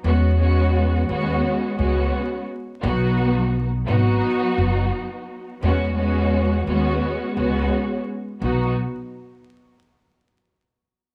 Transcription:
X:1
M:4/4
L:1/8
Q:"Swing 16ths" 1/4=86
K:B
V:1 name="String section"
[G,B,CF] [G,B,CF]2 [G,B,CF]2 [G,B,CF]2 z | [F,B,DF]2 z [F,B,DF]4- [F,B,DF] | [G,B,CF] [G,B,CF]2 [G,B,CF]2 [G,B,CF]2 z | [F,B,DF] z6 z |]
V:2 name="Upright bass" clef=bass
E,,3 D,, z C,, z2 | B,,,3 G,,, z F,,, z2 | E,,3 D,, z C,, z2 | B,,, z6 z |]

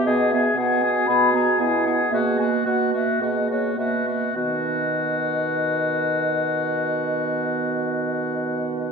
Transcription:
X:1
M:4/4
L:1/8
Q:1/4=104
K:B
V:1 name="Flute"
d e f g b a g f | e g f e d c e2 | d8- | d8 |]
V:2 name="French horn"
G2 F4 E2 | G z F2 G2 F z | D,8- | D,8 |]
V:3 name="Oboe"
G G G G G G G G | F F F F F F F F | F8- | F8 |]
V:4 name="Clarinet"
B, B, B, B, B, B, B, B, | A, A, A, A, A, A, A, A, | B,8- | B,8 |]
V:5 name="Bassoon" clef=bass
B,,2 B,,2 B,,2 B,,2 | B,,2 B,,2 B,,2 B,,2 | B,,8- | B,,8 |]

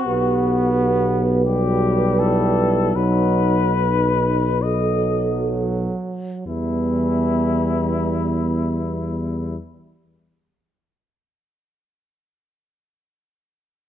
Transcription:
X:1
M:4/4
L:1/16
Q:1/4=32
K:Em
V:1 name="French horn section"
B8 B4 A2 z2 | B,16 |]
V:2 name="Cornet"
F3 z G2 A2 B4 ^d2 z2 | E16 |]
V:3 name="Euphonium"
G2 G2 F2 E2 ^D2 D2 F2 z2 | G,16 |]
V:4 name="Trombone" clef=bass
B,4 G,4 F,3 z F,4 | E,16 |]
V:5 name="Tuba" clef=bass
B,,,8 B,,,6 z2 | E,,16 |]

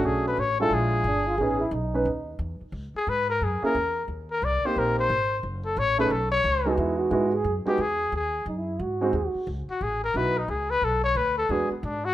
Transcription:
X:1
M:4/4
L:1/16
Q:"Swing" 1/4=178
K:C#m
V:1 name="Trumpet"
G2 B2 c2 A2 G8- | G4 z12 | z2 G2 B2 ^A2 G2 A6 | z2 ^A2 =d2 ^B2 A2 B6 |
z2 A2 c2 B2 A2 c6 | z8 z2 =G2 ^G4 | G4 z12 | z2 F2 G2 ^A2 B2 D2 G2 B2 |
A2 c2 B2 A2 G2 B,2 =D2 F2 |]
V:2 name="Trombone"
z12 =D2 ^E2 | G2 E2 D8 z4 | z16 | z16 |
z12 z2 D2 | E2 F2 E2 G3 z6 z | z4 D E3 F4 G F3 | z16 |
z16 |]
V:3 name="Grand piano"
[A,C=DF]4 z2 [G,DE=F]6 z4 | [B,CDG]2 z4 [B,CDB]2 z8 | z8 z2 [^A,CEG]2 z4 | z6 [^A,^B,D=G]6 z4 |
z6 [A,CDG]2 z6 [G,B,DF]2- | [G,B,DF]4 [G,B,DF]2 z4 [G,B,DF]2 z4 | z8 z2 [G,^B,DF]2 z4 | z8 [B,DEF]2 z6 |
z8 [G,B,=DF]2 z6 |]
V:4 name="Upright bass" clef=bass
B,,,4 A,,,4 ^A,,,4 =G,,,4 | A,,,4 B,,,4 D,,4 E,,2 z2 | C,,2 z2 G,,4 F,,2 z2 E,,4 | D,,4 ^B,,,2 z2 ^A,,,4 G,,,4 |
F,,,4 A,,,4 B,,,4 C,,4 | E,,4 G,,4 F,,2 z2 E,,4 | D,,4 F,,4 G,,4 D,,2 z2 | C,,2 z2 A,,,4 B,,,4 C,,4 |
B,,,4 =D,,4 E,,2 z2 G,,4 |]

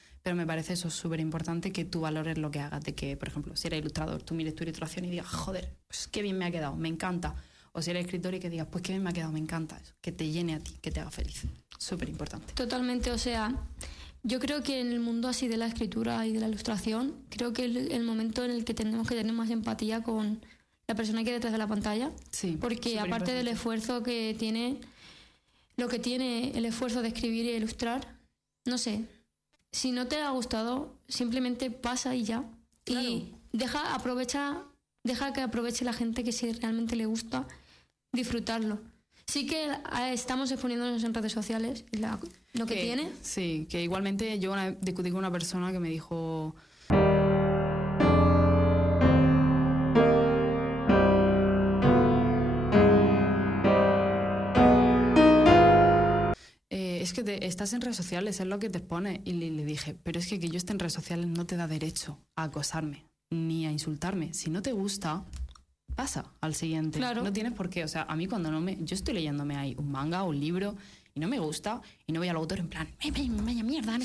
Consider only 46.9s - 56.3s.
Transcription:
X:1
M:6/8
L:1/8
Q:3/8=65
K:Eb
V:1 name="Grand piano"
[E,,,E,,GBe]3 [F,,,F,,Ad]3 | [E,,,E,,]3 [GBe]3 | [C,,,C,,Gce]3 [D,,,D,,F=Bf]3 | [C,,,C,,]3 [Gce]3 |
[K:Cblyd] [=B,,,=B,,^G^d^f]3 [A,,,A,,Ac=f]3 |]
V:2 name="Grand piano"
G,3 D3 | C3 B,3 | G,3 =B,3 | A,3 G,3 |
[K:Cblyd] =B,2 ^D F3 |]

